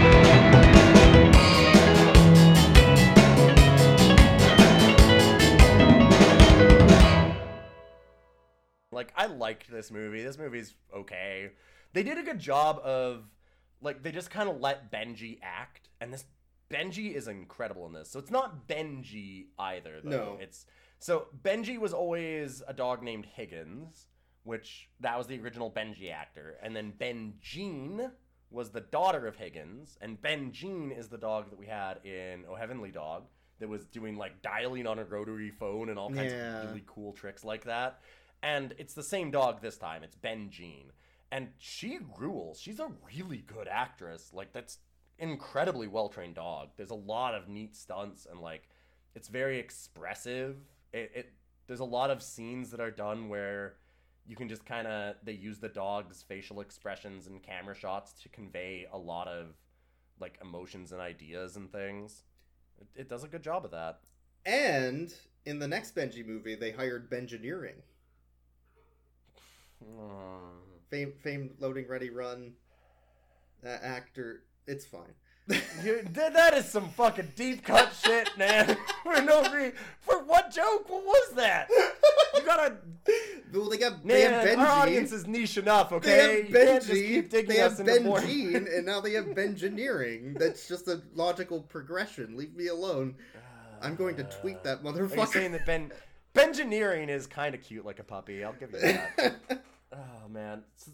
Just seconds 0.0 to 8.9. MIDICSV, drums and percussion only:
0, 0, Header, 1, 2, 480
1, 0, Start_track
1, 0, Key_signature, 4, "major"
1, 0, Tempo, 404858
1, 1586, Time_signature, 7, 3, 24, 8
1, 10578, End_track
2, 0, Start_track
2, 0, Title_t, "Drums"
2, 147, Note_on_c, 9, 36, 71
2, 265, Note_off_c, 9, 36, 0
2, 271, Note_on_c, 9, 38, 59
2, 389, Note_on_c, 9, 47, 79
2, 390, Note_off_c, 9, 38, 0
2, 508, Note_off_c, 9, 47, 0
2, 626, Note_on_c, 9, 47, 96
2, 744, Note_off_c, 9, 47, 0
2, 749, Note_on_c, 9, 36, 84
2, 867, Note_off_c, 9, 36, 0
2, 871, Note_on_c, 9, 36, 84
2, 889, Note_on_c, 9, 38, 95
2, 989, Note_off_c, 9, 36, 0
2, 1007, Note_off_c, 9, 38, 0
2, 1120, Note_on_c, 9, 38, 98
2, 1227, Note_on_c, 9, 36, 91
2, 1239, Note_off_c, 9, 38, 0
2, 1346, Note_off_c, 9, 36, 0
2, 1348, Note_on_c, 9, 43, 98
2, 1466, Note_off_c, 9, 43, 0
2, 1577, Note_on_c, 9, 49, 118
2, 1583, Note_on_c, 9, 36, 112
2, 1696, Note_off_c, 9, 49, 0
2, 1701, Note_off_c, 9, 36, 0
2, 1824, Note_on_c, 9, 42, 71
2, 1942, Note_off_c, 9, 42, 0
2, 2057, Note_on_c, 9, 42, 84
2, 2064, Note_on_c, 9, 38, 95
2, 2176, Note_off_c, 9, 42, 0
2, 2183, Note_off_c, 9, 38, 0
2, 2305, Note_on_c, 9, 42, 72
2, 2312, Note_on_c, 9, 38, 33
2, 2423, Note_off_c, 9, 42, 0
2, 2431, Note_off_c, 9, 38, 0
2, 2546, Note_on_c, 9, 42, 97
2, 2547, Note_on_c, 9, 36, 105
2, 2553, Note_on_c, 9, 38, 37
2, 2665, Note_off_c, 9, 42, 0
2, 2666, Note_off_c, 9, 36, 0
2, 2672, Note_off_c, 9, 38, 0
2, 2785, Note_on_c, 9, 42, 71
2, 2904, Note_off_c, 9, 42, 0
2, 3020, Note_on_c, 9, 42, 68
2, 3138, Note_off_c, 9, 42, 0
2, 3257, Note_on_c, 9, 42, 88
2, 3265, Note_on_c, 9, 36, 110
2, 3376, Note_off_c, 9, 42, 0
2, 3383, Note_off_c, 9, 36, 0
2, 3508, Note_on_c, 9, 42, 63
2, 3627, Note_off_c, 9, 42, 0
2, 3746, Note_on_c, 9, 42, 76
2, 3753, Note_on_c, 9, 38, 103
2, 3864, Note_off_c, 9, 42, 0
2, 3871, Note_off_c, 9, 38, 0
2, 3992, Note_on_c, 9, 42, 61
2, 4111, Note_off_c, 9, 42, 0
2, 4232, Note_on_c, 9, 36, 111
2, 4235, Note_on_c, 9, 42, 95
2, 4351, Note_off_c, 9, 36, 0
2, 4353, Note_off_c, 9, 42, 0
2, 4475, Note_on_c, 9, 42, 67
2, 4593, Note_off_c, 9, 42, 0
2, 4714, Note_on_c, 9, 42, 70
2, 4833, Note_off_c, 9, 42, 0
2, 4952, Note_on_c, 9, 36, 120
2, 4954, Note_on_c, 9, 42, 93
2, 5071, Note_off_c, 9, 36, 0
2, 5072, Note_off_c, 9, 42, 0
2, 5200, Note_on_c, 9, 42, 64
2, 5208, Note_on_c, 9, 38, 33
2, 5319, Note_off_c, 9, 42, 0
2, 5326, Note_off_c, 9, 38, 0
2, 5431, Note_on_c, 9, 42, 86
2, 5438, Note_on_c, 9, 38, 114
2, 5549, Note_off_c, 9, 42, 0
2, 5557, Note_off_c, 9, 38, 0
2, 5677, Note_on_c, 9, 42, 77
2, 5684, Note_on_c, 9, 38, 37
2, 5795, Note_off_c, 9, 42, 0
2, 5802, Note_off_c, 9, 38, 0
2, 5908, Note_on_c, 9, 42, 114
2, 5909, Note_on_c, 9, 36, 116
2, 6026, Note_off_c, 9, 42, 0
2, 6027, Note_off_c, 9, 36, 0
2, 6156, Note_on_c, 9, 42, 76
2, 6275, Note_off_c, 9, 42, 0
2, 6394, Note_on_c, 9, 42, 80
2, 6512, Note_off_c, 9, 42, 0
2, 6630, Note_on_c, 9, 36, 106
2, 6637, Note_on_c, 9, 42, 100
2, 6749, Note_off_c, 9, 36, 0
2, 6756, Note_off_c, 9, 42, 0
2, 6868, Note_on_c, 9, 48, 55
2, 6987, Note_off_c, 9, 48, 0
2, 6990, Note_on_c, 9, 48, 61
2, 7108, Note_off_c, 9, 48, 0
2, 7233, Note_on_c, 9, 38, 61
2, 7351, Note_off_c, 9, 38, 0
2, 7353, Note_on_c, 9, 38, 76
2, 7471, Note_off_c, 9, 38, 0
2, 7584, Note_on_c, 9, 36, 119
2, 7592, Note_on_c, 9, 38, 84
2, 7703, Note_off_c, 9, 36, 0
2, 7705, Note_on_c, 9, 36, 87
2, 7711, Note_off_c, 9, 38, 0
2, 7823, Note_off_c, 9, 36, 0
2, 7943, Note_on_c, 9, 36, 91
2, 8062, Note_off_c, 9, 36, 0
2, 8063, Note_on_c, 9, 43, 99
2, 8182, Note_off_c, 9, 43, 0
2, 8183, Note_on_c, 9, 38, 89
2, 8296, Note_on_c, 9, 49, 86
2, 8301, Note_off_c, 9, 38, 0
2, 8301, Note_on_c, 9, 36, 102
2, 8414, Note_off_c, 9, 49, 0
2, 8420, Note_off_c, 9, 36, 0
2, 10578, End_track
0, 0, End_of_file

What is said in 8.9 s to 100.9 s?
Like, I liked this movie. This movie's okay. They did a good job of, like, they just kind of let Benji act, and this Benji is incredible in this. So it's not Benji either, though. No. It's so Benji was always a dog named Higgins, which that was the original Benji actor, and then Benjean was the daughter of Higgins, and Benjean is the dog that we had in Oh Heavenly Dog that was doing like dialing on a rotary phone and all kinds Yeah. of really cool tricks like that. And it's the same dog this time. It's Benjean. And she rules. She's a really good actress. Like that's incredibly well trained dog. There's a lot of neat stunts and like it's very expressive. It, it there's a lot of scenes that are done where you can just kind of they use the dog's facial expressions and camera shots to convey a lot of like emotions and ideas and things. It, does a good job of that. And in the next Benji movie, they hired Benjineering. Mm. Fame, famed loading ready run uh, actor. It's fine. You, that is some fucking deep cut shit, man. For no reason. For what joke? What was that? You gotta. Well, they got they have Benji. our audience is niche enough, okay? they have You can't just Benji. They have us into more- Benjean, and now they have Benjineering. That's just a logical progression. Leave me alone. I'm going to tweet that motherfucker. Are saying that Ben Benjineering is kind of cute like a puppy? I'll give you that. oh man,